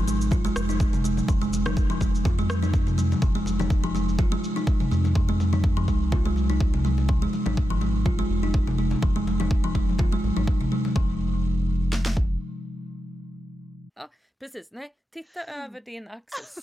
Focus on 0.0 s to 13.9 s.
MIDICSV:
0, 0, Header, 1, 4, 480
1, 0, Start_track
1, 0, Key_signature, -4, "minor"
1, 0, Tempo, 483871
1, 1273, Time_signature, 4, 2, 24, 8
1, 13788, End_track
2, 0, Start_track
2, 0, Title_t, "Kalimba"
2, 0, Program_c, 0, 108
2, 75, Note_on_c, 0, 56, 76
2, 198, Note_off_c, 0, 56, 0
2, 316, Note_on_c, 0, 65, 82
2, 385, Note_off_c, 0, 65, 0
2, 443, Note_on_c, 0, 56, 104
2, 547, Note_off_c, 0, 56, 0
2, 685, Note_on_c, 0, 63, 76
2, 743, Note_off_c, 0, 63, 0
2, 924, Note_on_c, 0, 48, 75
2, 1022, Note_off_c, 0, 48, 0
2, 1034, Note_on_c, 0, 56, 75
2, 1157, Note_off_c, 0, 56, 0
2, 1275, Note_on_c, 0, 53, 82
2, 1344, Note_off_c, 0, 53, 0
2, 1404, Note_on_c, 0, 56, 94
2, 1507, Note_off_c, 0, 56, 0
2, 1643, Note_on_c, 0, 63, 74
2, 1702, Note_off_c, 0, 63, 0
2, 1884, Note_on_c, 0, 53, 102
2, 1982, Note_off_c, 0, 53, 0
2, 1995, Note_on_c, 0, 56, 74
2, 2118, Note_off_c, 0, 56, 0
2, 2237, Note_on_c, 0, 65, 78
2, 2305, Note_off_c, 0, 65, 0
2, 2368, Note_on_c, 0, 56, 101
2, 2469, Note_off_c, 0, 56, 0
2, 2605, Note_on_c, 0, 63, 72
2, 2663, Note_off_c, 0, 63, 0
2, 2845, Note_on_c, 0, 48, 76
2, 2943, Note_off_c, 0, 48, 0
2, 2955, Note_on_c, 0, 56, 74
2, 3078, Note_off_c, 0, 56, 0
2, 3196, Note_on_c, 0, 53, 82
2, 3265, Note_off_c, 0, 53, 0
2, 3325, Note_on_c, 0, 56, 96
2, 3428, Note_off_c, 0, 56, 0
2, 3566, Note_on_c, 0, 63, 74
2, 3624, Note_off_c, 0, 63, 0
2, 3806, Note_on_c, 0, 53, 101
2, 3903, Note_off_c, 0, 53, 0
2, 3915, Note_on_c, 0, 56, 72
2, 4038, Note_off_c, 0, 56, 0
2, 4155, Note_on_c, 0, 65, 77
2, 4224, Note_off_c, 0, 65, 0
2, 4284, Note_on_c, 0, 56, 106
2, 4387, Note_off_c, 0, 56, 0
2, 4525, Note_on_c, 0, 63, 76
2, 4583, Note_off_c, 0, 63, 0
2, 4765, Note_on_c, 0, 48, 75
2, 4862, Note_off_c, 0, 48, 0
2, 4875, Note_on_c, 0, 56, 74
2, 4998, Note_off_c, 0, 56, 0
2, 5116, Note_on_c, 0, 53, 78
2, 5185, Note_off_c, 0, 53, 0
2, 5245, Note_on_c, 0, 56, 97
2, 5348, Note_off_c, 0, 56, 0
2, 5484, Note_on_c, 0, 63, 74
2, 5542, Note_off_c, 0, 63, 0
2, 5723, Note_on_c, 0, 53, 102
2, 5821, Note_off_c, 0, 53, 0
2, 5832, Note_on_c, 0, 56, 77
2, 5956, Note_off_c, 0, 56, 0
2, 6072, Note_on_c, 0, 65, 80
2, 6143, Note_off_c, 0, 65, 0
2, 6205, Note_on_c, 0, 56, 100
2, 6308, Note_off_c, 0, 56, 0
2, 6444, Note_on_c, 0, 63, 74
2, 6502, Note_off_c, 0, 63, 0
2, 6684, Note_on_c, 0, 48, 74
2, 6782, Note_off_c, 0, 48, 0
2, 6793, Note_on_c, 0, 56, 74
2, 6917, Note_off_c, 0, 56, 0
2, 7030, Note_on_c, 0, 53, 82
2, 7102, Note_off_c, 0, 53, 0
2, 7163, Note_on_c, 0, 56, 93
2, 7267, Note_off_c, 0, 56, 0
2, 7403, Note_on_c, 0, 63, 72
2, 7462, Note_off_c, 0, 63, 0
2, 7642, Note_on_c, 0, 53, 96
2, 7741, Note_off_c, 0, 53, 0
2, 7753, Note_on_c, 0, 56, 70
2, 7877, Note_off_c, 0, 56, 0
2, 7993, Note_on_c, 0, 65, 78
2, 8063, Note_off_c, 0, 65, 0
2, 8122, Note_on_c, 0, 56, 102
2, 8227, Note_off_c, 0, 56, 0
2, 8364, Note_on_c, 0, 63, 71
2, 8422, Note_off_c, 0, 63, 0
2, 8605, Note_on_c, 0, 48, 74
2, 8702, Note_off_c, 0, 48, 0
2, 8714, Note_on_c, 0, 56, 72
2, 8837, Note_off_c, 0, 56, 0
2, 8955, Note_on_c, 0, 53, 80
2, 9024, Note_off_c, 0, 53, 0
2, 9085, Note_on_c, 0, 56, 97
2, 9188, Note_off_c, 0, 56, 0
2, 9324, Note_on_c, 0, 63, 73
2, 9382, Note_off_c, 0, 63, 0
2, 9562, Note_on_c, 0, 53, 99
2, 9661, Note_off_c, 0, 53, 0
2, 9674, Note_on_c, 0, 56, 74
2, 9797, Note_off_c, 0, 56, 0
2, 9913, Note_on_c, 0, 65, 77
2, 9983, Note_off_c, 0, 65, 0
2, 10043, Note_on_c, 0, 56, 99
2, 10147, Note_off_c, 0, 56, 0
2, 10282, Note_on_c, 0, 63, 71
2, 10342, Note_off_c, 0, 63, 0
2, 10522, Note_on_c, 0, 48, 74
2, 10621, Note_off_c, 0, 48, 0
2, 10632, Note_on_c, 0, 56, 72
2, 10757, Note_off_c, 0, 56, 0
2, 10870, Note_on_c, 0, 53, 86
2, 11095, Note_off_c, 0, 53, 0
2, 13788, End_track
3, 0, Start_track
3, 0, Title_t, "Analog synth bass"
3, 0, Program_c, 1, 38
3, 0, Note_on_c, 1, 32, 89
3, 485, Note_off_c, 1, 32, 0
3, 555, Note_on_c, 1, 29, 100
3, 1207, Note_off_c, 1, 29, 0
3, 1274, Note_on_c, 1, 29, 100
3, 2227, Note_off_c, 1, 29, 0
3, 2233, Note_on_c, 1, 41, 88
3, 3126, Note_off_c, 1, 41, 0
3, 3194, Note_on_c, 1, 29, 96
3, 4327, Note_off_c, 1, 29, 0
3, 4874, Note_on_c, 1, 41, 85
3, 5833, Note_on_c, 1, 36, 94
3, 5848, Note_off_c, 1, 41, 0
3, 7206, Note_off_c, 1, 36, 0
3, 7402, Note_on_c, 1, 32, 91
3, 8165, Note_off_c, 1, 32, 0
3, 8228, Note_on_c, 1, 29, 100
3, 8883, Note_off_c, 1, 29, 0
3, 8953, Note_on_c, 1, 29, 99
3, 10086, Note_off_c, 1, 29, 0
3, 10154, Note_on_c, 1, 32, 93
3, 10234, Note_off_c, 1, 32, 0
3, 10281, Note_on_c, 1, 32, 88
3, 10565, Note_off_c, 1, 32, 0
3, 10871, Note_on_c, 1, 29, 97
3, 12272, Note_off_c, 1, 29, 0
3, 13788, End_track
4, 0, Start_track
4, 0, Title_t, "Drums"
4, 75, Note_on_c, 9, 62, 45
4, 78, Note_on_c, 9, 69, 96
4, 174, Note_off_c, 9, 62, 0
4, 177, Note_off_c, 9, 69, 0
4, 210, Note_on_c, 9, 69, 41
4, 307, Note_on_c, 9, 63, 100
4, 310, Note_off_c, 9, 69, 0
4, 313, Note_on_c, 9, 36, 122
4, 320, Note_on_c, 9, 69, 52
4, 406, Note_off_c, 9, 63, 0
4, 413, Note_off_c, 9, 36, 0
4, 419, Note_off_c, 9, 69, 0
4, 448, Note_on_c, 9, 62, 39
4, 451, Note_on_c, 9, 69, 28
4, 548, Note_off_c, 9, 62, 0
4, 550, Note_off_c, 9, 69, 0
4, 555, Note_on_c, 9, 37, 81
4, 560, Note_on_c, 9, 69, 93
4, 654, Note_off_c, 9, 37, 0
4, 659, Note_off_c, 9, 69, 0
4, 689, Note_on_c, 9, 62, 52
4, 691, Note_on_c, 9, 69, 41
4, 788, Note_off_c, 9, 62, 0
4, 791, Note_off_c, 9, 69, 0
4, 794, Note_on_c, 9, 36, 125
4, 800, Note_on_c, 9, 69, 55
4, 893, Note_off_c, 9, 36, 0
4, 899, Note_off_c, 9, 69, 0
4, 923, Note_on_c, 9, 63, 72
4, 926, Note_on_c, 9, 62, 40
4, 929, Note_on_c, 9, 69, 26
4, 1023, Note_off_c, 9, 63, 0
4, 1025, Note_off_c, 9, 62, 0
4, 1029, Note_off_c, 9, 69, 0
4, 1041, Note_on_c, 9, 69, 98
4, 1140, Note_off_c, 9, 69, 0
4, 1163, Note_on_c, 9, 62, 51
4, 1164, Note_on_c, 9, 63, 61
4, 1170, Note_on_c, 9, 69, 40
4, 1262, Note_off_c, 9, 62, 0
4, 1264, Note_off_c, 9, 63, 0
4, 1269, Note_off_c, 9, 69, 0
4, 1274, Note_on_c, 9, 36, 121
4, 1281, Note_on_c, 9, 69, 54
4, 1373, Note_off_c, 9, 36, 0
4, 1380, Note_off_c, 9, 69, 0
4, 1411, Note_on_c, 9, 69, 28
4, 1510, Note_off_c, 9, 69, 0
4, 1519, Note_on_c, 9, 69, 96
4, 1521, Note_on_c, 9, 62, 46
4, 1619, Note_off_c, 9, 69, 0
4, 1620, Note_off_c, 9, 62, 0
4, 1644, Note_on_c, 9, 64, 88
4, 1647, Note_on_c, 9, 37, 81
4, 1650, Note_on_c, 9, 63, 100
4, 1651, Note_on_c, 9, 69, 40
4, 1743, Note_off_c, 9, 64, 0
4, 1746, Note_off_c, 9, 37, 0
4, 1749, Note_off_c, 9, 63, 0
4, 1751, Note_off_c, 9, 69, 0
4, 1754, Note_on_c, 9, 36, 122
4, 1761, Note_on_c, 9, 69, 50
4, 1763, Note_on_c, 9, 62, 36
4, 1853, Note_off_c, 9, 36, 0
4, 1860, Note_off_c, 9, 69, 0
4, 1863, Note_off_c, 9, 62, 0
4, 1891, Note_on_c, 9, 69, 25
4, 1990, Note_off_c, 9, 69, 0
4, 1990, Note_on_c, 9, 62, 52
4, 1993, Note_on_c, 9, 36, 63
4, 2001, Note_on_c, 9, 69, 86
4, 2089, Note_off_c, 9, 62, 0
4, 2093, Note_off_c, 9, 36, 0
4, 2100, Note_off_c, 9, 69, 0
4, 2133, Note_on_c, 9, 69, 41
4, 2233, Note_off_c, 9, 69, 0
4, 2234, Note_on_c, 9, 36, 122
4, 2236, Note_on_c, 9, 64, 109
4, 2243, Note_on_c, 9, 69, 53
4, 2333, Note_off_c, 9, 36, 0
4, 2335, Note_off_c, 9, 64, 0
4, 2342, Note_off_c, 9, 69, 0
4, 2363, Note_on_c, 9, 62, 35
4, 2375, Note_on_c, 9, 69, 27
4, 2462, Note_off_c, 9, 62, 0
4, 2471, Note_on_c, 9, 63, 63
4, 2474, Note_off_c, 9, 69, 0
4, 2478, Note_on_c, 9, 37, 79
4, 2482, Note_on_c, 9, 69, 93
4, 2571, Note_off_c, 9, 63, 0
4, 2577, Note_off_c, 9, 37, 0
4, 2582, Note_off_c, 9, 69, 0
4, 2603, Note_on_c, 9, 63, 97
4, 2613, Note_on_c, 9, 62, 45
4, 2613, Note_on_c, 9, 69, 41
4, 2702, Note_off_c, 9, 63, 0
4, 2712, Note_off_c, 9, 69, 0
4, 2713, Note_off_c, 9, 62, 0
4, 2714, Note_on_c, 9, 36, 118
4, 2722, Note_on_c, 9, 69, 53
4, 2813, Note_off_c, 9, 36, 0
4, 2822, Note_off_c, 9, 69, 0
4, 2845, Note_on_c, 9, 62, 36
4, 2852, Note_on_c, 9, 69, 26
4, 2944, Note_off_c, 9, 62, 0
4, 2951, Note_off_c, 9, 69, 0
4, 2956, Note_on_c, 9, 63, 58
4, 2961, Note_on_c, 9, 69, 94
4, 3055, Note_off_c, 9, 63, 0
4, 3060, Note_off_c, 9, 69, 0
4, 3094, Note_on_c, 9, 69, 39
4, 3096, Note_on_c, 9, 62, 51
4, 3096, Note_on_c, 9, 63, 62
4, 3193, Note_off_c, 9, 69, 0
4, 3194, Note_on_c, 9, 36, 119
4, 3195, Note_off_c, 9, 62, 0
4, 3195, Note_off_c, 9, 63, 0
4, 3201, Note_on_c, 9, 69, 52
4, 3293, Note_off_c, 9, 36, 0
4, 3300, Note_off_c, 9, 69, 0
4, 3334, Note_on_c, 9, 69, 26
4, 3431, Note_on_c, 9, 62, 52
4, 3433, Note_off_c, 9, 69, 0
4, 3443, Note_on_c, 9, 69, 90
4, 3530, Note_off_c, 9, 62, 0
4, 3542, Note_off_c, 9, 69, 0
4, 3569, Note_on_c, 9, 64, 90
4, 3571, Note_on_c, 9, 63, 105
4, 3576, Note_on_c, 9, 69, 39
4, 3668, Note_off_c, 9, 64, 0
4, 3670, Note_off_c, 9, 63, 0
4, 3673, Note_on_c, 9, 36, 116
4, 3675, Note_off_c, 9, 69, 0
4, 3681, Note_on_c, 9, 62, 36
4, 3684, Note_on_c, 9, 69, 48
4, 3772, Note_off_c, 9, 36, 0
4, 3781, Note_off_c, 9, 62, 0
4, 3783, Note_off_c, 9, 69, 0
4, 3814, Note_on_c, 9, 69, 25
4, 3913, Note_off_c, 9, 69, 0
4, 3922, Note_on_c, 9, 69, 89
4, 3923, Note_on_c, 9, 62, 47
4, 4022, Note_off_c, 9, 69, 0
4, 4023, Note_off_c, 9, 62, 0
4, 4053, Note_on_c, 9, 69, 38
4, 4152, Note_off_c, 9, 69, 0
4, 4153, Note_on_c, 9, 36, 115
4, 4163, Note_on_c, 9, 63, 97
4, 4164, Note_on_c, 9, 69, 50
4, 4252, Note_off_c, 9, 36, 0
4, 4262, Note_off_c, 9, 63, 0
4, 4263, Note_off_c, 9, 69, 0
4, 4289, Note_on_c, 9, 62, 38
4, 4295, Note_on_c, 9, 69, 27
4, 4388, Note_off_c, 9, 62, 0
4, 4395, Note_off_c, 9, 69, 0
4, 4402, Note_on_c, 9, 69, 91
4, 4502, Note_off_c, 9, 69, 0
4, 4534, Note_on_c, 9, 62, 49
4, 4534, Note_on_c, 9, 69, 37
4, 4633, Note_off_c, 9, 62, 0
4, 4633, Note_off_c, 9, 69, 0
4, 4633, Note_on_c, 9, 36, 119
4, 4642, Note_on_c, 9, 69, 53
4, 4733, Note_off_c, 9, 36, 0
4, 4741, Note_off_c, 9, 69, 0
4, 4766, Note_on_c, 9, 63, 71
4, 4772, Note_on_c, 9, 62, 34
4, 4773, Note_on_c, 9, 69, 25
4, 4865, Note_off_c, 9, 63, 0
4, 4871, Note_off_c, 9, 62, 0
4, 4872, Note_off_c, 9, 69, 0
4, 4881, Note_on_c, 9, 69, 88
4, 4980, Note_off_c, 9, 69, 0
4, 5001, Note_on_c, 9, 63, 63
4, 5008, Note_on_c, 9, 62, 48
4, 5012, Note_on_c, 9, 69, 38
4, 5100, Note_off_c, 9, 63, 0
4, 5108, Note_off_c, 9, 62, 0
4, 5111, Note_off_c, 9, 69, 0
4, 5113, Note_on_c, 9, 36, 111
4, 5121, Note_on_c, 9, 69, 49
4, 5212, Note_off_c, 9, 36, 0
4, 5220, Note_off_c, 9, 69, 0
4, 5252, Note_on_c, 9, 69, 24
4, 5351, Note_off_c, 9, 69, 0
4, 5357, Note_on_c, 9, 62, 55
4, 5360, Note_on_c, 9, 69, 84
4, 5456, Note_off_c, 9, 62, 0
4, 5459, Note_off_c, 9, 69, 0
4, 5482, Note_on_c, 9, 64, 84
4, 5484, Note_on_c, 9, 63, 92
4, 5490, Note_on_c, 9, 69, 36
4, 5581, Note_off_c, 9, 64, 0
4, 5583, Note_off_c, 9, 63, 0
4, 5589, Note_off_c, 9, 69, 0
4, 5593, Note_on_c, 9, 36, 116
4, 5600, Note_on_c, 9, 62, 39
4, 5600, Note_on_c, 9, 69, 47
4, 5692, Note_off_c, 9, 36, 0
4, 5699, Note_off_c, 9, 62, 0
4, 5699, Note_off_c, 9, 69, 0
4, 5730, Note_on_c, 9, 69, 25
4, 5829, Note_off_c, 9, 69, 0
4, 5833, Note_on_c, 9, 36, 56
4, 5836, Note_on_c, 9, 62, 45
4, 5838, Note_on_c, 9, 69, 85
4, 5932, Note_off_c, 9, 36, 0
4, 5935, Note_off_c, 9, 62, 0
4, 5937, Note_off_c, 9, 69, 0
4, 5969, Note_on_c, 9, 69, 38
4, 6068, Note_off_c, 9, 69, 0
4, 6073, Note_on_c, 9, 36, 111
4, 6074, Note_on_c, 9, 64, 98
4, 6172, Note_off_c, 9, 36, 0
4, 6173, Note_off_c, 9, 64, 0
4, 6206, Note_on_c, 9, 62, 36
4, 6209, Note_on_c, 9, 69, 25
4, 6305, Note_off_c, 9, 62, 0
4, 6309, Note_off_c, 9, 69, 0
4, 6309, Note_on_c, 9, 63, 62
4, 6319, Note_on_c, 9, 69, 82
4, 6408, Note_off_c, 9, 63, 0
4, 6418, Note_off_c, 9, 69, 0
4, 6444, Note_on_c, 9, 63, 86
4, 6445, Note_on_c, 9, 62, 52
4, 6449, Note_on_c, 9, 69, 37
4, 6543, Note_off_c, 9, 63, 0
4, 6544, Note_off_c, 9, 62, 0
4, 6548, Note_off_c, 9, 69, 0
4, 6552, Note_on_c, 9, 36, 115
4, 6561, Note_on_c, 9, 69, 48
4, 6651, Note_off_c, 9, 36, 0
4, 6660, Note_off_c, 9, 69, 0
4, 6682, Note_on_c, 9, 62, 38
4, 6692, Note_on_c, 9, 69, 24
4, 6781, Note_off_c, 9, 62, 0
4, 6790, Note_on_c, 9, 63, 62
4, 6791, Note_off_c, 9, 69, 0
4, 6798, Note_on_c, 9, 69, 85
4, 6889, Note_off_c, 9, 63, 0
4, 6898, Note_off_c, 9, 69, 0
4, 6923, Note_on_c, 9, 62, 48
4, 6930, Note_on_c, 9, 69, 35
4, 7023, Note_off_c, 9, 62, 0
4, 7029, Note_off_c, 9, 69, 0
4, 7032, Note_on_c, 9, 36, 108
4, 7131, Note_off_c, 9, 36, 0
4, 7171, Note_on_c, 9, 69, 25
4, 7270, Note_off_c, 9, 69, 0
4, 7273, Note_on_c, 9, 62, 48
4, 7279, Note_on_c, 9, 69, 86
4, 7372, Note_off_c, 9, 62, 0
4, 7378, Note_off_c, 9, 69, 0
4, 7398, Note_on_c, 9, 63, 102
4, 7401, Note_on_c, 9, 64, 96
4, 7410, Note_on_c, 9, 69, 36
4, 7497, Note_off_c, 9, 63, 0
4, 7500, Note_off_c, 9, 64, 0
4, 7509, Note_off_c, 9, 69, 0
4, 7511, Note_on_c, 9, 62, 40
4, 7512, Note_on_c, 9, 36, 104
4, 7518, Note_on_c, 9, 69, 45
4, 7610, Note_off_c, 9, 62, 0
4, 7612, Note_off_c, 9, 36, 0
4, 7617, Note_off_c, 9, 69, 0
4, 7650, Note_on_c, 9, 69, 23
4, 7748, Note_on_c, 9, 62, 49
4, 7749, Note_off_c, 9, 69, 0
4, 7760, Note_on_c, 9, 69, 82
4, 7848, Note_off_c, 9, 62, 0
4, 7859, Note_off_c, 9, 69, 0
4, 7890, Note_on_c, 9, 69, 38
4, 7990, Note_off_c, 9, 69, 0
4, 7991, Note_on_c, 9, 63, 88
4, 7993, Note_on_c, 9, 36, 105
4, 8090, Note_off_c, 9, 63, 0
4, 8092, Note_off_c, 9, 36, 0
4, 8121, Note_on_c, 9, 62, 37
4, 8220, Note_off_c, 9, 62, 0
4, 8239, Note_on_c, 9, 69, 79
4, 8338, Note_off_c, 9, 69, 0
4, 8369, Note_on_c, 9, 62, 47
4, 8371, Note_on_c, 9, 69, 36
4, 8468, Note_off_c, 9, 62, 0
4, 8470, Note_off_c, 9, 69, 0
4, 8472, Note_on_c, 9, 36, 104
4, 8571, Note_off_c, 9, 36, 0
4, 8605, Note_on_c, 9, 62, 42
4, 8607, Note_on_c, 9, 63, 59
4, 8704, Note_off_c, 9, 62, 0
4, 8706, Note_off_c, 9, 63, 0
4, 8720, Note_on_c, 9, 69, 83
4, 8819, Note_off_c, 9, 69, 0
4, 8836, Note_on_c, 9, 63, 62
4, 8840, Note_on_c, 9, 62, 55
4, 8850, Note_on_c, 9, 69, 35
4, 8935, Note_off_c, 9, 63, 0
4, 8939, Note_off_c, 9, 62, 0
4, 8949, Note_off_c, 9, 69, 0
4, 8952, Note_on_c, 9, 36, 113
4, 9052, Note_off_c, 9, 36, 0
4, 9090, Note_on_c, 9, 69, 24
4, 9190, Note_off_c, 9, 69, 0
4, 9197, Note_on_c, 9, 69, 84
4, 9200, Note_on_c, 9, 62, 53
4, 9296, Note_off_c, 9, 69, 0
4, 9299, Note_off_c, 9, 62, 0
4, 9329, Note_on_c, 9, 63, 96
4, 9333, Note_on_c, 9, 64, 84
4, 9428, Note_off_c, 9, 63, 0
4, 9432, Note_off_c, 9, 64, 0
4, 9432, Note_on_c, 9, 36, 111
4, 9433, Note_on_c, 9, 62, 34
4, 9531, Note_off_c, 9, 36, 0
4, 9533, Note_off_c, 9, 62, 0
4, 9672, Note_on_c, 9, 36, 55
4, 9676, Note_on_c, 9, 62, 48
4, 9771, Note_off_c, 9, 36, 0
4, 9776, Note_off_c, 9, 62, 0
4, 9811, Note_on_c, 9, 69, 37
4, 9814, Note_on_c, 9, 63, 62
4, 9906, Note_on_c, 9, 64, 104
4, 9910, Note_off_c, 9, 69, 0
4, 9912, Note_on_c, 9, 36, 109
4, 9913, Note_off_c, 9, 63, 0
4, 10005, Note_off_c, 9, 64, 0
4, 10012, Note_off_c, 9, 36, 0
4, 10036, Note_on_c, 9, 62, 39
4, 10136, Note_off_c, 9, 62, 0
4, 10158, Note_on_c, 9, 63, 57
4, 10160, Note_on_c, 9, 69, 83
4, 10257, Note_off_c, 9, 63, 0
4, 10259, Note_off_c, 9, 69, 0
4, 10281, Note_on_c, 9, 62, 49
4, 10285, Note_on_c, 9, 63, 87
4, 10380, Note_off_c, 9, 62, 0
4, 10385, Note_off_c, 9, 63, 0
4, 10391, Note_on_c, 9, 36, 105
4, 10490, Note_off_c, 9, 36, 0
4, 10526, Note_on_c, 9, 62, 37
4, 10626, Note_off_c, 9, 62, 0
4, 10638, Note_on_c, 9, 63, 59
4, 10638, Note_on_c, 9, 69, 83
4, 10737, Note_off_c, 9, 63, 0
4, 10737, Note_off_c, 9, 69, 0
4, 10761, Note_on_c, 9, 63, 57
4, 10762, Note_on_c, 9, 62, 56
4, 10860, Note_off_c, 9, 63, 0
4, 10861, Note_off_c, 9, 62, 0
4, 10870, Note_on_c, 9, 36, 109
4, 10969, Note_off_c, 9, 36, 0
4, 11832, Note_on_c, 9, 38, 56
4, 11931, Note_off_c, 9, 38, 0
4, 11960, Note_on_c, 9, 38, 74
4, 12059, Note_off_c, 9, 38, 0
4, 12070, Note_on_c, 9, 36, 87
4, 12169, Note_off_c, 9, 36, 0
4, 13788, End_track
0, 0, End_of_file